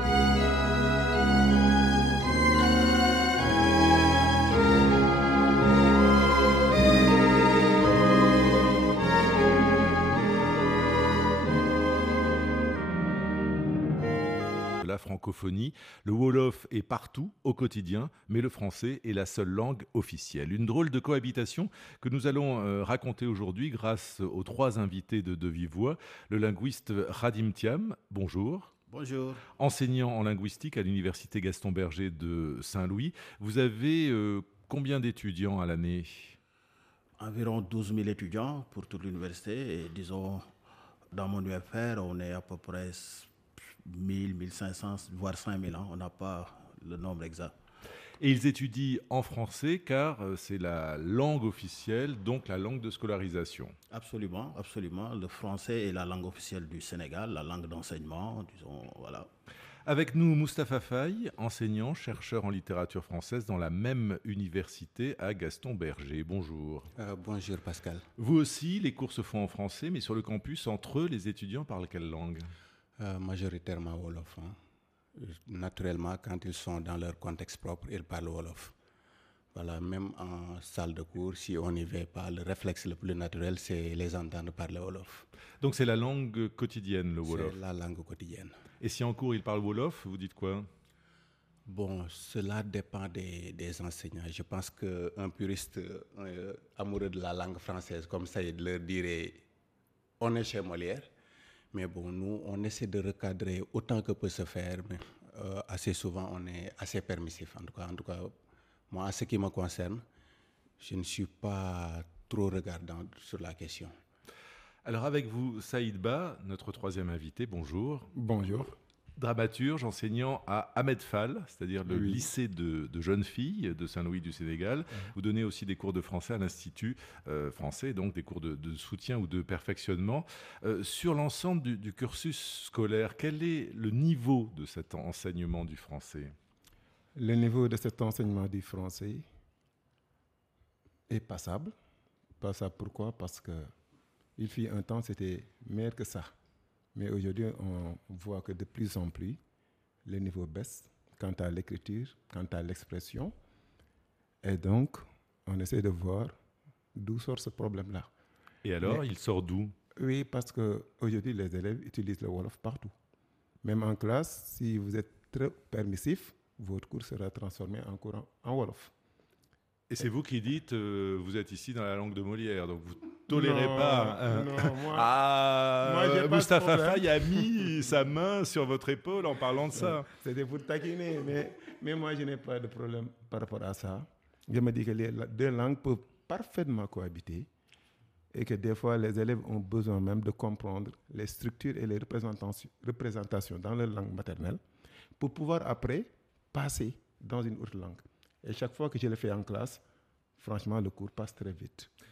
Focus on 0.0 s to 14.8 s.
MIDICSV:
0, 0, Header, 1, 12, 480
1, 0, Start_track
1, 0, Tempo, 747198
1, 10, Time_signature, 6, 3, 24, 8
1, 5770, Tempo, 802139
1, 6730, Tempo, 874636
1, 7690, Tempo, 834492
1, 8650, Tempo, 763359
1, 9165, End_track
2, 0, Start_track
2, 0, Title_t, "Violin section"
2, 0, Program_c, 0, 48
2, 15, Note_on_c, 0, 90, 101
2, 248, Note_off_c, 0, 90, 0
2, 259, Note_on_c, 0, 88, 87
2, 736, Note_off_c, 0, 88, 0
2, 739, Note_on_c, 0, 90, 96
2, 976, Note_off_c, 0, 90, 0
2, 981, Note_on_c, 0, 92, 102
2, 1442, Note_on_c, 0, 96, 118
2, 1448, Note_off_c, 0, 92, 0
2, 1672, Note_on_c, 0, 90, 116
2, 1677, Note_off_c, 0, 96, 0
2, 2169, Note_off_c, 0, 90, 0
2, 2177, Note_on_c, 0, 92, 113
2, 2904, Note_off_c, 0, 92, 0
2, 2906, Note_on_c, 0, 82, 127
2, 3142, Note_off_c, 0, 82, 0
2, 3146, Note_on_c, 0, 80, 103
2, 3611, Note_on_c, 0, 82, 116
2, 3613, Note_off_c, 0, 80, 0
2, 3838, Note_on_c, 0, 84, 126
2, 3845, Note_off_c, 0, 82, 0
2, 4314, Note_off_c, 0, 84, 0
2, 4327, Note_on_c, 0, 87, 127
2, 4557, Note_off_c, 0, 87, 0
2, 4565, Note_on_c, 0, 82, 123
2, 5031, Note_on_c, 0, 84, 115
2, 5041, Note_off_c, 0, 82, 0
2, 5765, Note_off_c, 0, 84, 0
2, 5767, Note_on_c, 0, 82, 122
2, 5993, Note_off_c, 0, 82, 0
2, 6001, Note_on_c, 0, 80, 99
2, 6479, Note_off_c, 0, 80, 0
2, 6479, Note_on_c, 0, 82, 96
2, 6730, Note_off_c, 0, 82, 0
2, 6730, Note_on_c, 0, 83, 104
2, 7211, Note_off_c, 0, 83, 0
2, 7216, Note_on_c, 0, 84, 87
2, 7920, Note_off_c, 0, 84, 0
2, 8651, Note_on_c, 0, 77, 80
2, 9165, Note_off_c, 0, 77, 0
2, 9165, End_track
3, 0, Start_track
3, 0, Title_t, "Oboe"
3, 0, Program_c, 1, 68
3, 15, Note_on_c, 1, 71, 74
3, 1250, Note_off_c, 1, 71, 0
3, 1453, Note_on_c, 1, 72, 80
3, 2184, Note_on_c, 1, 73, 90
3, 2193, Note_off_c, 1, 72, 0
3, 2908, Note_off_c, 1, 73, 0
3, 2911, Note_on_c, 1, 77, 98
3, 4296, Note_off_c, 1, 77, 0
3, 4317, Note_on_c, 1, 75, 96
3, 5023, Note_off_c, 1, 75, 0
3, 5042, Note_on_c, 1, 75, 92
3, 5582, Note_off_c, 1, 75, 0
3, 5772, Note_on_c, 1, 73, 95
3, 6483, Note_on_c, 1, 74, 74
3, 6492, Note_off_c, 1, 73, 0
3, 7209, Note_off_c, 1, 74, 0
3, 7212, Note_on_c, 1, 72, 73
3, 7934, Note_on_c, 1, 70, 60
3, 7942, Note_off_c, 1, 72, 0
3, 8457, Note_off_c, 1, 70, 0
3, 9165, End_track
4, 0, Start_track
4, 0, Title_t, "Flute section"
4, 0, Program_c, 2, 73
4, 14, Note_on_c, 2, 78, 98
4, 247, Note_off_c, 2, 78, 0
4, 250, Note_on_c, 2, 76, 80
4, 730, Note_on_c, 2, 78, 83
4, 732, Note_off_c, 2, 76, 0
4, 971, Note_off_c, 2, 78, 0
4, 973, Note_on_c, 2, 80, 100
4, 1444, Note_off_c, 2, 80, 0
4, 1445, Note_on_c, 2, 84, 116
4, 1679, Note_off_c, 2, 84, 0
4, 1689, Note_on_c, 2, 78, 108
4, 2177, Note_off_c, 2, 78, 0
4, 2177, Note_on_c, 2, 80, 114
4, 2759, Note_off_c, 2, 80, 0
4, 2903, Note_on_c, 2, 70, 124
4, 3136, Note_off_c, 2, 70, 0
4, 3144, Note_on_c, 2, 68, 96
4, 3609, Note_on_c, 2, 70, 96
4, 3612, Note_off_c, 2, 68, 0
4, 3841, Note_on_c, 2, 72, 116
4, 3844, Note_off_c, 2, 70, 0
4, 4306, Note_off_c, 2, 72, 0
4, 4320, Note_on_c, 2, 75, 125
4, 4558, Note_off_c, 2, 75, 0
4, 4563, Note_on_c, 2, 70, 111
4, 5031, Note_off_c, 2, 70, 0
4, 5036, Note_on_c, 2, 72, 92
4, 5767, Note_off_c, 2, 72, 0
4, 5769, Note_on_c, 2, 70, 127
4, 5994, Note_off_c, 2, 70, 0
4, 5999, Note_on_c, 2, 68, 98
4, 6474, Note_on_c, 2, 70, 82
4, 6477, Note_off_c, 2, 68, 0
4, 6727, Note_off_c, 2, 70, 0
4, 6727, Note_on_c, 2, 71, 88
4, 7209, Note_off_c, 2, 71, 0
4, 7211, Note_on_c, 2, 72, 87
4, 7917, Note_off_c, 2, 72, 0
4, 9165, End_track
5, 0, Start_track
5, 0, Title_t, "Violin section"
5, 0, Program_c, 3, 48
5, 18, Note_on_c, 3, 78, 102
5, 250, Note_off_c, 3, 78, 0
5, 255, Note_on_c, 3, 76, 83
5, 734, Note_off_c, 3, 76, 0
5, 740, Note_on_c, 3, 78, 92
5, 976, Note_off_c, 3, 78, 0
5, 984, Note_on_c, 3, 80, 97
5, 1440, Note_off_c, 3, 80, 0
5, 1449, Note_on_c, 3, 84, 100
5, 1685, Note_off_c, 3, 84, 0
5, 1692, Note_on_c, 3, 78, 98
5, 2179, Note_off_c, 3, 78, 0
5, 2185, Note_on_c, 3, 80, 114
5, 2901, Note_on_c, 3, 70, 110
5, 2908, Note_off_c, 3, 80, 0
5, 3140, Note_off_c, 3, 70, 0
5, 3149, Note_on_c, 3, 68, 90
5, 3611, Note_on_c, 3, 70, 100
5, 3614, Note_off_c, 3, 68, 0
5, 3841, Note_off_c, 3, 70, 0
5, 3846, Note_on_c, 3, 72, 106
5, 4308, Note_off_c, 3, 72, 0
5, 4318, Note_on_c, 3, 75, 104
5, 4557, Note_off_c, 3, 75, 0
5, 4561, Note_on_c, 3, 70, 109
5, 5037, Note_on_c, 3, 72, 100
5, 5039, Note_off_c, 3, 70, 0
5, 5767, Note_off_c, 3, 72, 0
5, 5775, Note_on_c, 3, 70, 111
5, 5997, Note_off_c, 3, 70, 0
5, 6005, Note_on_c, 3, 68, 85
5, 6475, Note_on_c, 3, 70, 81
5, 6480, Note_off_c, 3, 68, 0
5, 6726, Note_on_c, 3, 71, 90
5, 6728, Note_off_c, 3, 70, 0
5, 7207, Note_on_c, 3, 72, 75
5, 7209, Note_off_c, 3, 71, 0
5, 7930, Note_off_c, 3, 72, 0
5, 8653, Note_on_c, 3, 84, 54
5, 8654, Note_on_c, 3, 80, 56
5, 9165, Note_off_c, 3, 80, 0
5, 9165, Note_off_c, 3, 84, 0
5, 9165, End_track
6, 0, Start_track
6, 0, Title_t, "Clarinet"
6, 0, Program_c, 4, 71
6, 20, Note_on_c, 4, 68, 76
6, 1252, Note_off_c, 4, 68, 0
6, 1454, Note_on_c, 4, 66, 84
6, 2180, Note_on_c, 4, 64, 98
6, 2190, Note_off_c, 4, 66, 0
6, 2898, Note_off_c, 4, 64, 0
6, 2902, Note_on_c, 4, 68, 88
6, 4291, Note_off_c, 4, 68, 0
6, 4321, Note_on_c, 4, 68, 96
6, 5025, Note_off_c, 4, 68, 0
6, 5036, Note_on_c, 4, 68, 110
6, 5579, Note_off_c, 4, 68, 0
6, 5762, Note_on_c, 4, 68, 85
6, 6450, Note_off_c, 4, 68, 0
6, 6478, Note_on_c, 4, 68, 99
6, 7196, Note_off_c, 4, 68, 0
6, 7215, Note_on_c, 4, 68, 69
6, 7938, Note_on_c, 4, 67, 71
6, 7947, Note_off_c, 4, 68, 0
6, 8459, Note_off_c, 4, 67, 0
6, 8656, Note_on_c, 4, 70, 81
6, 8896, Note_on_c, 4, 68, 66
6, 8906, Note_off_c, 4, 70, 0
6, 9165, Note_off_c, 4, 68, 0
6, 9165, End_track
7, 0, Start_track
7, 0, Title_t, "Viola section"
7, 0, Program_c, 5, 48
7, 12, Note_on_c, 5, 68, 60
7, 13, Note_on_c, 5, 59, 65
7, 242, Note_off_c, 5, 59, 0
7, 242, Note_off_c, 5, 68, 0
7, 249, Note_on_c, 5, 59, 70
7, 250, Note_on_c, 5, 68, 67
7, 957, Note_off_c, 5, 59, 0
7, 957, Note_off_c, 5, 68, 0
7, 972, Note_on_c, 5, 59, 68
7, 972, Note_on_c, 5, 68, 69
7, 1434, Note_off_c, 5, 59, 0
7, 1434, Note_off_c, 5, 68, 0
7, 1686, Note_on_c, 5, 66, 71
7, 1689, Note_on_c, 5, 60, 68
7, 2166, Note_off_c, 5, 66, 0
7, 2168, Note_off_c, 5, 60, 0
7, 2175, Note_on_c, 5, 64, 71
7, 2177, Note_on_c, 5, 61, 69
7, 2413, Note_off_c, 5, 61, 0
7, 2414, Note_off_c, 5, 64, 0
7, 2421, Note_on_c, 5, 61, 74
7, 2422, Note_on_c, 5, 64, 76
7, 2894, Note_off_c, 5, 61, 0
7, 2895, Note_off_c, 5, 64, 0
7, 3139, Note_on_c, 5, 65, 87
7, 3140, Note_on_c, 5, 56, 82
7, 3830, Note_off_c, 5, 56, 0
7, 3830, Note_off_c, 5, 65, 0
7, 3841, Note_on_c, 5, 65, 79
7, 3843, Note_on_c, 5, 56, 79
7, 4306, Note_off_c, 5, 65, 0
7, 4307, Note_off_c, 5, 56, 0
7, 4319, Note_on_c, 5, 56, 83
7, 4319, Note_on_c, 5, 63, 75
7, 4549, Note_off_c, 5, 63, 0
7, 4550, Note_off_c, 5, 56, 0
7, 4557, Note_on_c, 5, 63, 85
7, 4558, Note_on_c, 5, 56, 82
7, 5266, Note_off_c, 5, 63, 0
7, 5267, Note_off_c, 5, 56, 0
7, 5284, Note_on_c, 5, 63, 87
7, 5285, Note_on_c, 5, 56, 77
7, 5760, Note_off_c, 5, 56, 0
7, 5760, Note_off_c, 5, 63, 0
7, 5774, Note_on_c, 5, 56, 98
7, 5774, Note_on_c, 5, 61, 88
7, 6456, Note_off_c, 5, 56, 0
7, 6456, Note_off_c, 5, 61, 0
7, 6479, Note_on_c, 5, 56, 81
7, 6480, Note_on_c, 5, 62, 81
7, 7197, Note_off_c, 5, 56, 0
7, 7197, Note_off_c, 5, 62, 0
7, 7209, Note_on_c, 5, 56, 60
7, 7210, Note_on_c, 5, 63, 67
7, 7916, Note_off_c, 5, 56, 0
7, 7917, Note_off_c, 5, 63, 0
7, 7931, Note_on_c, 5, 63, 66
7, 7932, Note_on_c, 5, 55, 62
7, 8518, Note_off_c, 5, 63, 0
7, 8531, Note_off_c, 5, 55, 0
7, 8650, Note_on_c, 5, 65, 52
7, 8654, Note_off_c, 5, 65, 0
7, 8654, Note_on_c, 5, 65, 56
7, 9165, Note_off_c, 5, 65, 0
7, 9165, End_track
8, 0, Start_track
8, 0, Title_t, "French horn section"
8, 0, Program_c, 6, 60
8, 0, Note_on_c, 6, 56, 74
8, 0, Note_on_c, 6, 59, 75
8, 1442, Note_on_c, 6, 60, 73
8, 1448, Note_on_c, 6, 54, 73
8, 1449, Note_off_c, 6, 56, 0
8, 1450, Note_off_c, 6, 59, 0
8, 2161, Note_off_c, 6, 54, 0
8, 2171, Note_on_c, 6, 52, 78
8, 2171, Note_on_c, 6, 61, 85
8, 2173, Note_off_c, 6, 60, 0
8, 2799, Note_off_c, 6, 52, 0
8, 2908, Note_on_c, 6, 53, 85
8, 4290, Note_off_c, 6, 61, 0
8, 4294, Note_off_c, 6, 53, 0
8, 4312, Note_on_c, 6, 56, 81
8, 4312, Note_on_c, 6, 63, 85
8, 5763, Note_on_c, 6, 61, 79
8, 5766, Note_off_c, 6, 63, 0
8, 6463, Note_on_c, 6, 62, 81
8, 6474, Note_off_c, 6, 61, 0
8, 7186, Note_off_c, 6, 56, 0
8, 7200, Note_on_c, 6, 60, 63
8, 7201, Note_on_c, 6, 56, 60
8, 7204, Note_off_c, 6, 62, 0
8, 7911, Note_off_c, 6, 60, 0
8, 7912, Note_off_c, 6, 56, 0
8, 7919, Note_on_c, 6, 58, 56
8, 7920, Note_on_c, 6, 55, 62
8, 8450, Note_off_c, 6, 58, 0
8, 8451, Note_off_c, 6, 55, 0
8, 9165, End_track
9, 0, Start_track
9, 0, Title_t, "Timpani"
9, 0, Program_c, 7, 47
9, 7212, Note_on_c, 7, 51, 88
9, 7910, Note_off_c, 7, 51, 0
9, 7937, Note_on_c, 7, 51, 40
9, 7974, Note_off_c, 7, 51, 0
9, 7981, Note_on_c, 7, 51, 42
9, 8022, Note_off_c, 7, 51, 0
9, 8029, Note_on_c, 7, 51, 41
9, 8069, Note_off_c, 7, 51, 0
9, 8076, Note_on_c, 7, 51, 45
9, 8118, Note_off_c, 7, 51, 0
9, 8127, Note_on_c, 7, 51, 47
9, 8164, Note_off_c, 7, 51, 0
9, 8171, Note_on_c, 7, 51, 52
9, 8205, Note_off_c, 7, 51, 0
9, 8212, Note_on_c, 7, 51, 55
9, 8255, Note_off_c, 7, 51, 0
9, 8262, Note_on_c, 7, 51, 59
9, 8305, Note_off_c, 7, 51, 0
9, 8313, Note_on_c, 7, 51, 67
9, 8351, Note_off_c, 7, 51, 0
9, 8358, Note_on_c, 7, 51, 72
9, 8394, Note_off_c, 7, 51, 0
9, 8401, Note_on_c, 7, 51, 76
9, 8443, Note_off_c, 7, 51, 0
9, 8450, Note_on_c, 7, 51, 80
9, 8492, Note_off_c, 7, 51, 0
9, 8498, Note_on_c, 7, 51, 94
9, 8541, Note_off_c, 7, 51, 0
9, 8548, Note_on_c, 7, 51, 97
9, 8581, Note_off_c, 7, 51, 0
9, 8588, Note_on_c, 7, 51, 100
9, 8629, Note_off_c, 7, 51, 0
9, 8648, Note_on_c, 7, 44, 68
9, 9165, Note_off_c, 7, 44, 0
9, 9165, End_track
10, 0, Start_track
10, 0, Title_t, "Cello section"
10, 0, Program_c, 8, 48
10, 13, Note_on_c, 8, 37, 81
10, 648, Note_off_c, 8, 37, 0
10, 731, Note_on_c, 8, 37, 96
10, 1360, Note_off_c, 8, 37, 0
10, 1444, Note_on_c, 8, 39, 92
10, 2087, Note_off_c, 8, 39, 0
10, 2178, Note_on_c, 8, 40, 98
10, 2819, Note_off_c, 8, 40, 0
10, 2905, Note_on_c, 8, 37, 106
10, 3528, Note_off_c, 8, 37, 0
10, 3613, Note_on_c, 8, 37, 104
10, 4234, Note_off_c, 8, 37, 0
10, 4315, Note_on_c, 8, 36, 110
10, 4951, Note_off_c, 8, 36, 0
10, 5033, Note_on_c, 8, 36, 108
10, 5680, Note_off_c, 8, 36, 0
10, 5769, Note_on_c, 8, 41, 103
10, 6454, Note_off_c, 8, 41, 0
10, 6477, Note_on_c, 8, 40, 95
10, 7209, Note_on_c, 8, 39, 75
10, 7210, Note_off_c, 8, 40, 0
10, 7883, Note_off_c, 8, 39, 0
10, 7930, Note_on_c, 8, 41, 84
10, 8154, Note_off_c, 8, 41, 0
10, 8169, Note_on_c, 8, 39, 68
10, 8411, Note_on_c, 8, 43, 59
10, 8413, Note_off_c, 8, 39, 0
10, 8647, Note_off_c, 8, 43, 0
10, 8649, Note_on_c, 8, 44, 61
10, 9165, Note_off_c, 8, 44, 0
10, 9165, End_track
11, 0, Start_track
11, 0, Title_t, "Tuba"
11, 0, Program_c, 10, 58
11, 13, Note_on_c, 10, 37, 75
11, 648, Note_off_c, 10, 37, 0
11, 735, Note_on_c, 10, 37, 76
11, 1362, Note_off_c, 10, 37, 0
11, 1451, Note_on_c, 10, 39, 82
11, 2091, Note_off_c, 10, 39, 0
11, 2175, Note_on_c, 10, 28, 91
11, 2818, Note_off_c, 10, 28, 0
11, 2906, Note_on_c, 10, 37, 88
11, 3528, Note_off_c, 10, 37, 0
11, 3612, Note_on_c, 10, 37, 91
11, 4234, Note_off_c, 10, 37, 0
11, 4319, Note_on_c, 10, 36, 98
11, 4953, Note_off_c, 10, 36, 0
11, 5038, Note_on_c, 10, 36, 98
11, 5682, Note_off_c, 10, 36, 0
11, 5773, Note_on_c, 10, 29, 83
11, 6480, Note_on_c, 10, 28, 79
11, 6489, Note_off_c, 10, 29, 0
11, 7211, Note_on_c, 10, 39, 70
11, 7219, Note_off_c, 10, 28, 0
11, 8531, Note_off_c, 10, 39, 0
11, 9165, End_track
12, 0, Start_track
12, 0, Title_t, "Double bass section"
12, 0, Program_c, 11, 48
12, 10, Note_on_c, 11, 37, 86
12, 647, Note_off_c, 11, 37, 0
12, 732, Note_on_c, 11, 37, 100
12, 1361, Note_off_c, 11, 37, 0
12, 1438, Note_on_c, 11, 39, 97
12, 2084, Note_off_c, 11, 39, 0
12, 2177, Note_on_c, 11, 28, 96
12, 2819, Note_off_c, 11, 28, 0
12, 2903, Note_on_c, 11, 37, 104
12, 3527, Note_off_c, 11, 37, 0
12, 3606, Note_on_c, 11, 37, 113
12, 4230, Note_off_c, 11, 37, 0
12, 4316, Note_on_c, 11, 36, 112
12, 4951, Note_off_c, 11, 36, 0
12, 5034, Note_on_c, 11, 36, 115
12, 5680, Note_off_c, 11, 36, 0
12, 5759, Note_on_c, 11, 29, 90
12, 6449, Note_off_c, 11, 29, 0
12, 6468, Note_on_c, 11, 28, 81
12, 7203, Note_on_c, 11, 39, 68
12, 7206, Note_off_c, 11, 28, 0
12, 8527, Note_off_c, 11, 39, 0
12, 8647, Note_on_c, 11, 32, 63
12, 9165, Note_off_c, 11, 32, 0
12, 9165, End_track
0, 0, End_of_file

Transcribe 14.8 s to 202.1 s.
la francophonie. Le Wolof est partout, au quotidien, mais le français est la seule langue officielle. Une drôle de cohabitation que nous allons euh, raconter aujourd'hui grâce aux trois invités de De Vive Voix. Le linguiste Radim Thiam, bonjour. Bonjour. Enseignant en linguistique à l'Université Gaston Berger de Saint-Louis, vous avez euh, Combien d'étudiants à l'année? Environ 12 000 étudiants pour toute l'université. Et disons, dans mon UFR, on est à peu près 1000, 1500, voire 5000 ans. On n'a pas le nombre exact. Et ils étudient en français car euh, c'est la langue officielle, donc la langue de scolarisation. Absolument, absolument. Le français est la langue officielle du Sénégal, la langue d'enseignement, disons, voilà. Avec nous, Moustapha Faye, enseignant, chercheur en littérature française dans la même université à Gaston Berger. Bonjour. Euh, bonjour Pascal. Vous aussi, les cours se font en français, mais sur le campus, entre eux, les étudiants parlent quelle langue? Euh, Majoritairement Wolof. Hein. Naturellement, quand ils sont dans leur contexte propre, ils parlent Wolof. Voilà, même en salle de cours, si on n'y va pas, le réflexe le plus naturel, c'est les entendre parler Wolof. Donc c'est la langue quotidienne, le Wolof C'est la langue quotidienne. Et si en cours ils parlent Wolof, vous dites quoi? Bon, cela dépend des, enseignants. Je pense qu'un puriste euh, amoureux de la langue française, comme ça, il leur dirait on est chez Molière. Mais bon, nous, on essaie de recadrer autant que peut se faire, mais euh, assez souvent, on est assez permissif. En tout cas, en tout cas moi, en ce qui me concerne, je ne suis pas trop regardant sur la question. Alors avec vous, Saïd Ba, notre troisième invité, bonjour. Bonjour. Dramaturge, enseignant à Ahmed Fall, c'est-à-dire le lycée de, jeunes filles de Saint-Louis du Sénégal. Vous donnez aussi des cours de français à l'Institut euh, français, donc des cours de, soutien ou de perfectionnement. Euh, sur l'ensemble du, du cursus scolaire, quel est le niveau de cet enseignement du français? Le niveau de cet enseignement du français est passable. Passable pourquoi? Parce que il fut un temps, c'était meilleur que ça. Mais aujourd'hui, on voit que de plus en plus, le niveau baisse quant à l'écriture, quant à l'expression. Et donc, on essaie de voir d'où sort ce problème-là. Et alors, il sort d'où? Oui, parce qu'aujourd'hui, les élèves utilisent le Wolof partout. Même en classe, si vous êtes très permissif, votre cours sera transformé en cours en, Wolof. Et c'est vous qui dites, euh, vous êtes ici dans la langue de Molière, donc vous tolérez pas. Non, moi, ah, Moustapha Faye a mis sa main sur votre épaule en parlant de ça. C'était pour taquiner, mais, mais moi je n'ai pas de problème par rapport à ça. Je me dis que les deux langues peuvent parfaitement cohabiter et que des fois les élèves ont besoin même de comprendre les structures et les représentations dans leur langue maternelle pour pouvoir après passer dans une autre langue. Et chaque fois que je le fais en classe, franchement, le cours passe très vite.